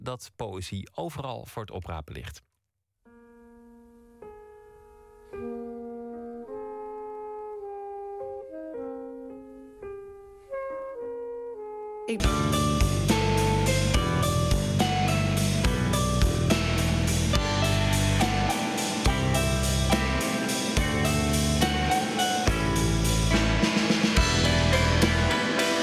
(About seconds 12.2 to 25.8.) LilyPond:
<<
  \new Staff \with { instrumentName = "Clean electric guitar" } { \time 6/8 \key e \minor \tempo 4. = 70 d''8 d''4 a'4 c''8 | d''8 d''4 fis''8 e''4 | b'8 d''4 e''4 r8 | d''8 e''4 fis''8 g''4 |
g''8 e''4 e''4 r8 | d''8 e''4 fis''8 g''8 fis''8 | e''2~ e''8 r8 | e''8 d''8 c''8 b'8 b'8 b'8 | }
  \new Staff \with { instrumentName = "Overdriven electric guitar" } { \clef bass \time 6/8 \key e \minor <g, d g>8 <g, d>8 <g, d>8 <g, d>8 <g, d>8 <g, d>8 | <e g b>8 <e g>8 <e g>8 <e g>8 <e g>8 <e g>8 | <e g b>8 <e g>8 <e g>8 <e g>8 <e g>8 <e g>8 | <g, d g b d' g'>4. <g, d g b d' g'>4. |
<c g c' e' g'>4. <c g c' e' g'>4. | <d a c' fis'>4. <d a c' fis'>4. | <a, e g cis' e'>4. <a, e g cis' e'>4. | <e g b e'>8 <e g b e'>8 <e g b e'>8 <e g b e'>8 <e g b e'>8 <e g b e'>8 | }
  \new Staff \with { instrumentName = "Picked electric bass" } { \clef bass \time 6/8 \key e \minor d,4 g,,2 | e,,4 g,,2 | b,,4 e,,2 | g,,2 r4 |
c,2 r4 | d,2 r4 | a,,2 r4 | e,,2 r4 | }
  \new DrumStaff \with { instrumentName = "Drums" } \drummode { \time 6/8 <hh bd>8 hh8 <hh bd>8 <hh sn>8 hh8 hh8 | <hh bd>8 hh8 <hh bd>8 <hh sn>8 hh8 hh8 | <hh bd>8 hh8 <hh bd>8 <hh sn>8 hh8 hh8 | <cymc bd>8 hh8 hh8 <hh sn>8 hh8 hh8 |
<hh bd>8 hh8 hh8 <hh sn>8 hh8 hh8 | <hh bd>8 hh8 hh8 <hh sn>8 hh8 hh8 | <hh bd>8 hh8 hh8 sn8 sn16 sn16 sn16 sn16 | <cymc bd>8 cymr8 cymr8 <cymr sn>8 cymr8 cymr8 | }
>>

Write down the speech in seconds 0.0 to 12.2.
dat poëzie overal voor het oprapen ligt. Ik